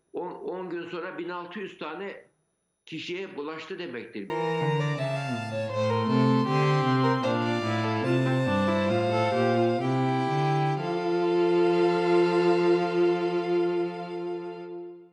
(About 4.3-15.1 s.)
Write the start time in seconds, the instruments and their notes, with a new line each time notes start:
Already playing: cello E3, violin A#4 A#5
4.61 cello D3
4.80 violin D5
4.98 cello C#3, violin E5 A5
5.16 violin F5
5.35 cello A2
5.54 violin C#5
5.71 cello A2, viola A3, violin C5 C6
5.90 violin A#4
6.08 cello C3, violin A4
6.46 cello D3, viola C4, violin G4
6.85 cello C3
7.03 violin A#4
7.23 cello A#2, viola D4, violin C5 F5
7.43 violin D5
7.64 cello A2, viola E4
7.83 violin A4
8.04 cello C3, viola F4, violin C5 A5
8.26 viola C4
8.47 cello G2, viola D4
8.68 viola E4
8.89 cello A2, viola F4, violin F5
9.12 viola A4
9.34 cello A#2, viola G4
9.58 viola F4
9.81 cello C3, viola E4, violin G4 G5
10.29 cello D3
10.79 cello F3, viola F4, violin A4 F5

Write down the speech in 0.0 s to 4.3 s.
10 gün sonra 1600 tane kişiye bulaştı demektir.